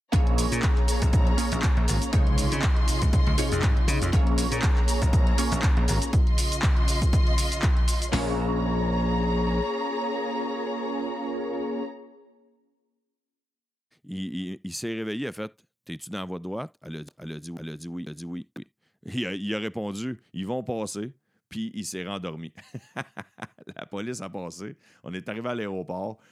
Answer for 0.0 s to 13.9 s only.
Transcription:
0.12 A#1 A#3 C#4 F4 G#4 C#5 A#5, kick, closed hi-hat, cabasa
0.27 closed hi-hat
0.38 open hi-hat, cabasa
0.52 A#2, closed hi-hat, cabasa
0.63 kick, clap, closed hi-hat, cabasa
0.76 clap, closed hi-hat
0.88 open hi-hat, cabasa
1.02 A#1, kick, closed hi-hat, cabasa
1.13 kick, closed hi-hat, cabasa
1.27 closed hi-hat
1.37 A#3 C#4 F4 G#4 C#5, open hi-hat, cabasa
1.52 A#1, closed hi-hat, cabasa
1.63 kick, clap, closed hi-hat, cabasa
1.77 A#1, closed hi-hat
1.88 G#1, open hi-hat, cabasa
2.02 closed hi-hat, cabasa
2.12 C#2 C3 D#4 F4 G#4 C#5 D#5 C6, kick, closed hi-hat, cabasa
2.27 closed hi-hat
2.38 open hi-hat, cabasa
2.52 C#3, closed hi-hat, cabasa
2.62 kick, clap, closed hi-hat, cabasa
2.77 closed hi-hat
2.88 muted slap bass stroke, open hi-hat, cabasa
3.02 C#2, kick, closed hi-hat, cabasa
3.13 kick, closed hi-hat, cabasa
3.27 C#2, closed hi-hat
3.37 C3 D#4 F4 G#4 C#5, open hi-hat, cabasa
3.52 F2, closed hi-hat, cabasa
3.62 G#2, kick, clap, closed hi-hat, cabasa
3.77 closed hi-hat
3.88 C#3, open hi-hat, cabasa
4.02 F2, closed hi-hat, cabasa
4.12 A#1 A#3 C#4 F4 G#4 C#5 A#5, kick, closed hi-hat, cabasa
4.27 closed hi-hat
4.38 open hi-hat, cabasa
4.51 A#2, closed hi-hat, cabasa
4.62 kick, clap, closed hi-hat, cabasa
4.76 clap, closed hi-hat
4.88 open hi-hat, cabasa
5.02 A#1, kick, closed hi-hat, cabasa
5.13 kick, closed hi-hat, cabasa
5.27 closed hi-hat
5.37 A#3 C#4 F4 G#4 C#5, open hi-hat, cabasa
5.52 A#1, closed hi-hat, cabasa
5.62 kick, clap, closed hi-hat, cabasa
5.77 A#1, closed hi-hat
5.88 G#1, open hi-hat, cabasa
6.02 closed hi-hat, cabasa
6.13 C#3 F4 D#5 C6, kick, closed hi-hat, cabasa
6.27 closed hi-hat
6.38 open hi-hat, cabasa
6.52 closed hi-hat, cabasa
6.63 kick, clap, closed hi-hat, cabasa
6.77 closed hi-hat
6.88 open hi-hat, cabasa
7.02 kick, closed hi-hat, cabasa
7.13 kick, closed hi-hat, cabasa
7.27 closed hi-hat
7.38 open hi-hat, cabasa
7.52 closed hi-hat, cabasa
7.62 kick, clap, closed hi-hat, cabasa
7.77 closed hi-hat
7.88 open hi-hat, cabasa
8.02 closed hi-hat, cabasa
8.12 A#1 A#3 C#4 F4 G#4 C#5 A#5, snare, open hi-hat

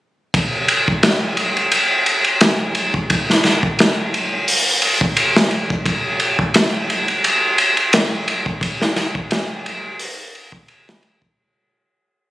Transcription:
0.34 kick, ride
0.68 ride
0.88 kick
1.03 snare, ride
1.37 ride
1.57 ride
1.72 ride
2.06 ride
2.25 ride
2.41 snare, ride
2.75 ride
2.94 kick
3.10 kick, ride
3.30 snare
3.44 snare, ride
3.63 kick
3.79 snare, ride
4.14 ride
4.48 open hi-hat
4.82 ride
5.01 kick
5.17 ride
5.37 snare
5.51 ride
5.70 kick
5.86 kick, ride
6.20 ride
6.39 kick
6.54 snare, ride
6.90 ride
7.08 ride
7.24 ride
7.58 ride
7.77 ride
7.93 snare, ride
8.28 ride
8.46 kick
8.61 kick, ride
8.82 snare
8.96 snare, ride
9.15 kick
9.31 snare, ride
9.66 ride
9.99 open hi-hat
10.35 ride
10.52 kick
10.68 ride
10.89 snare
11.03 ride
11.22 kick

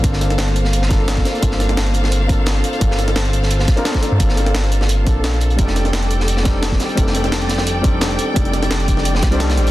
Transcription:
Already playing: A#3 C4 D4 F4 A4 C5 F5
0.00 G1 A#3 C4 D4, kick, closed hi-hat
0.05 F4 A4
0.13 snare
0.21 snare, closed hi-hat
0.30 G1, snare, closed hi-hat
0.38 snare, closed hi-hat
0.48 closed hi-hat
0.56 closed hi-hat
0.65 snare
0.73 closed hi-hat
0.82 snare
0.88 A#3 C4 D4 F4, kick, snare, closed hi-hat
0.93 A4
1.08 snare, closed hi-hat
1.17 kick, snare
1.25 snare, closed hi-hat
1.35 closed hi-hat
1.40 G1 A#3 C4 D4 F4, kick, closed hi-hat
1.45 A4
1.51 snare
1.60 snare, closed hi-hat
1.69 G1, snare, closed hi-hat
1.77 snare, closed hi-hat
1.86 snare, closed hi-hat
1.94 closed hi-hat
2.04 snare
2.12 closed hi-hat
2.27 A#3 C4 D4 F4, kick, closed hi-hat
2.32 A4
2.46 snare, closed hi-hat
2.55 closed hi-hat
2.64 closed hi-hat
2.73 closed hi-hat
2.79 G1 A#3 C4 D4 F4, kick, closed hi-hat
2.84 A4
2.91 snare
2.98 snare, closed hi-hat
3.08 G1, snare, closed hi-hat
3.16 snare, closed hi-hat
3.25 closed hi-hat
3.33 closed hi-hat
3.43 snare
3.51 closed hi-hat
3.59 snare
3.68 kick, snare, closed hi-hat
3.76 A#3 C4 D4 F4 A#4, closed hi-hat
3.84 A#3 C4 D4 F4 A4, snare, closed hi-hat
3.94 kick, snare
4.02 snare, closed hi-hat
4.12 G2
4.18 G1 A#3 C4 D4 F4, kick, closed hi-hat
4.23 A4
4.29 snare
4.37 snare, closed hi-hat
4.46 snare, closed hi-hat
4.54 snare, closed hi-hat
4.64 snare, closed hi-hat
4.72 closed hi-hat
4.81 snare
4.89 closed hi-hat
5.04 A#1 A#3 C4 D4 F4, kick, closed hi-hat
5.09 A4
5.24 snare, closed hi-hat
5.33 closed hi-hat
5.40 closed hi-hat
5.50 closed hi-hat
5.56 F1 G3 C4 D4 D#4 D5 G5, kick, closed hi-hat
5.61 A4
5.68 snare
5.76 snare, closed hi-hat
5.85 F1, snare, closed hi-hat
5.93 snare, closed hi-hat
6.02 closed hi-hat
6.10 closed hi-hat
6.20 snare
6.28 closed hi-hat
6.37 snare
6.43 G3 C4 D4 D#4, kick, snare, closed hi-hat
6.48 A4
6.63 snare, closed hi-hat
6.72 kick, snare
6.80 snare, closed hi-hat
6.89 closed hi-hat
6.95 F1 G3 C4 D4 D#4, kick, closed hi-hat
7.00 A4
7.07 snare
7.14 snare, closed hi-hat
7.24 F1, snare, closed hi-hat
7.32 snare, closed hi-hat
7.41 snare, closed hi-hat
7.49 snare, closed hi-hat
7.58 snare, closed hi-hat
7.67 closed hi-hat
7.82 G3 C4 D4 D#4, kick, closed hi-hat
7.87 A4
8.01 snare, closed hi-hat
8.10 closed hi-hat
8.19 closed hi-hat
8.34 F1 G3 C4 D4 D#4, kick, closed hi-hat
8.39 A4
8.45 closed hi-hat
8.53 snare, closed hi-hat
8.63 F1, snare, closed hi-hat
8.71 snare, closed hi-hat
8.80 closed hi-hat
8.88 kick, closed hi-hat
8.97 snare
9.05 F5, closed hi-hat
9.15 snare
9.22 C2, kick, snare, closed hi-hat
9.31 G3 C4 D4 D#4 C5, closed hi-hat
9.39 G3 C4 D4 D#4 A4, snare, closed hi-hat
9.49 snare, closed hi-hat
9.57 A1, snare, closed hi-hat
9.67 closed hi-hat

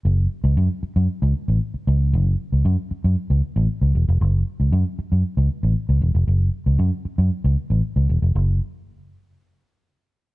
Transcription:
0.05 F#1
0.44 C#2
0.57 F#2
0.83 muted fingered electric bass stroke
0.96 F#2
1.22 C#2
1.48 A1
1.74 muted fingered electric bass stroke
1.87 C#2
2.13 F#1
2.52 C#2
2.65 F#2
2.91 muted fingered electric bass stroke
3.04 F#2
3.30 C#2
3.56 A1
3.82 C#2
3.95 E1
4.08 F1
4.21 F#1
4.60 C#2
4.72 F#2
4.99 muted fingered electric bass stroke
5.12 F#2
5.37 C#2
5.63 A1
5.89 C#2
6.01 E1
6.15 F1
6.27 F#1
6.66 C#2
6.79 F#2
7.05 muted fingered electric bass stroke
7.18 F#2
7.44 C#2
7.70 A1
7.96 C#2
8.09 E1
8.22 F1
8.35 F#1

